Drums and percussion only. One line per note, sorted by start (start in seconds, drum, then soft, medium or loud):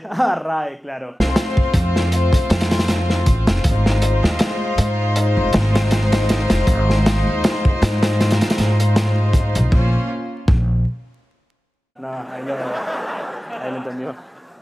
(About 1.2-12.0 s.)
1.20 snare soft
1.36 snare loud
1.36 closed hi-hat medium
1.57 kick medium
1.74 kick loud
1.74 closed hi-hat medium
1.96 snare soft
2.12 closed hi-hat medium
2.33 kick loud
2.33 closed hi-hat medium
2.50 snare loud
2.50 closed hi-hat medium
2.61 snare medium
2.61 closed hi-hat medium
2.71 snare loud
2.71 closed hi-hat medium
2.79 snare loud
2.79 closed hi-hat medium
2.88 snare loud
2.88 closed hi-hat medium
3.10 snare soft
3.26 kick medium
3.26 closed hi-hat medium
3.47 snare loud
3.47 closed hi-hat medium
3.64 kick loud
3.64 closed hi-hat medium
3.86 snare medium
4.02 closed hi-hat medium
4.24 snare soft
4.39 snare loud
4.39 closed hi-hat medium
4.78 closed hi-hat medium
5.16 closed hi-hat medium
5.53 snare loud
5.53 closed hi-hat medium
5.75 snare loud
5.75 closed hi-hat medium
5.91 snare loud
5.91 closed hi-hat medium
6.12 snare loud
6.12 closed hi-hat medium
6.29 snare loud
6.29 closed hi-hat medium
6.50 snare loud
6.50 closed hi-hat medium
6.67 kick loud
6.67 closed hi-hat medium
6.90 snare soft
7.06 snare loud
7.06 closed hi-hat medium
7.44 snare loud
7.44 closed hi-hat medium
7.65 kick loud
7.82 snare loud
7.82 closed hi-hat medium
8.03 snare loud
8.03 closed hi-hat medium
8.21 snare medium
8.21 closed hi-hat medium
8.31 snare medium
8.31 closed hi-hat medium
8.41 snare medium
8.41 closed hi-hat medium
8.50 snare medium
8.50 closed hi-hat medium
8.58 snare medium
8.58 closed hi-hat medium
8.80 closed hi-hat medium
8.96 snare loud
8.96 closed hi-hat medium
9.33 kick medium
9.33 closed hi-hat medium
9.55 closed hi-hat soft
9.72 kick loud
10.48 kick loud